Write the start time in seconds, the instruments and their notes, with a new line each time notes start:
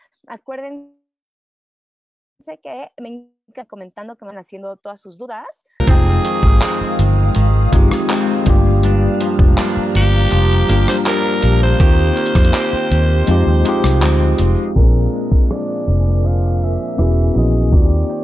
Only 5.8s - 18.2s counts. Already playing: clean electric guitar F3 A#3, alto saxophone A#4, ambient pad F5
5.86 fingered electric bass F1, clean electric guitar F2 C4, tine electric piano G#3 C4 D#4 F4, ambient pad G#3 D#6, alto saxophone G#4, kick, closed hi-hat
5.91 tine electric piano G5
6.25 clean electric guitar D#3, closed hi-hat
6.43 fingered electric bass G#1, kick
6.62 clean electric guitar D#3 G#3 C4, clap, closed hi-hat
6.81 muted fingered electric bass stroke
6.99 fingered electric bass G1, closed hi-hat
7.35 fingered electric bass G#1, clean electric guitar D#3, closed hi-hat
7.71 fingered electric bass G1, tine electric piano G#3 C4 D#4 F4, clean electric guitar G#3, kick, closed hi-hat
7.76 tine electric piano G4
7.91 cross-stick
8.09 clean electric guitar D#3 G#3 C4, clap, closed hi-hat
8.45 fingered electric bass G1, clean electric guitar G2, tine electric piano G3 A3 D4 F4, ambient pad G4 A#5, kick, closed hi-hat
8.50 tine electric piano A#3 G4
8.83 clean electric guitar G2 D4, closed hi-hat
9.21 clean electric guitar F3, closed hi-hat
9.39 fingered electric bass F1, kick
9.58 clean electric guitar F3 A#3 D4, clap, closed hi-hat
9.77 muted fingered electric bass stroke
9.95 fingered electric bass G1, alto saxophone G4, closed hi-hat
10.31 fingered electric bass F1, clean electric guitar F3, closed hi-hat
10.67 fingered electric bass G1, tine electric piano G3 A#3 D4 F4, clean electric guitar A#3, closed hi-hat
10.72 tine electric piano G4
10.88 alto saxophone C5, cross-stick
11.06 clean electric guitar F3 A#3 D4, alto saxophone A#4, clap, closed hi-hat
11.42 fingered electric bass A#1, closed hi-hat
11.63 alto saxophone C5
11.79 fingered electric bass D#2, clean electric guitar D#3 G4, tine electric piano A#3 C4 D#4 F4, ambient pad D#5 C6, kick, closed hi-hat
11.83 tine electric piano G4
12.17 clean electric guitar A#3, closed hi-hat
12.26 closed hi-hat
12.35 fingered electric bass F2, kick, cross-stick, closed hi-hat
12.45 closed hi-hat
12.54 clean electric guitar A#3 C4 G4, clap, closed hi-hat
12.73 muted fingered electric bass stroke
12.91 fingered electric bass D#2, closed hi-hat
13.27 fingered electric bass F2, clean electric guitar F2, tine electric piano G#3 C4 D#4 F4, ambient pad G#3 F5 D#6, closed hi-hat
13.31 tine electric piano G4
13.47 fingered electric bass D#2
13.64 tine electric piano G#3 C4 D#4 F4, clean electric guitar G#3, closed hi-hat
13.68 tine electric piano G4
13.84 fingered electric bass C2, cross-stick
14.02 fingered electric bass D2, clean electric guitar G#3 C4, clap, closed hi-hat
14.39 fingered electric bass F1, closed hi-hat
14.75 fingered electric bass A#1, clean electric guitar A#2 D4, tine electric piano A#3 C4 C#4 F4, ambient pad A#4 G#5 D6, alto saxophone A#4, kick, closed hi-hat
14.80 tine electric piano G#4
14.84 tine electric piano D4
15.13 clean electric guitar G#3, closed hi-hat
15.32 kick
15.50 clean electric guitar F3 G#3 D4, alto saxophone D5, cross-stick, closed hi-hat
15.87 fingered electric bass F1, closed hi-hat
16.24 clean electric guitar F3, alto saxophone F5, closed hi-hat
16.62 alto saxophone E5, closed hi-hat
16.97 fingered electric bass E1, clean electric guitar E3, tine electric piano B3 C#4 E4 F#4, cross-stick, closed hi-hat
17.02 tine electric piano G#4
17.34 fingered electric bass A#1, tine electric piano B3 C#4 E4 F#4, alto saxophone D#5, closed hi-hat
17.38 tine electric piano G#4
17.71 fingered electric bass D#2, clean electric guitar D#3 G4, tine electric piano A#3 C4 D#4 F4, ambient pad C5 G5 A#5, alto saxophone D5, kick, closed hi-hat
17.76 tine electric piano F#4
17.82 tine electric piano G4
18.09 clean electric guitar C4, closed hi-hat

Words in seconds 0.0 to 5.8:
Acuérdense que me encanta comentando que van haciendo todas sus dudas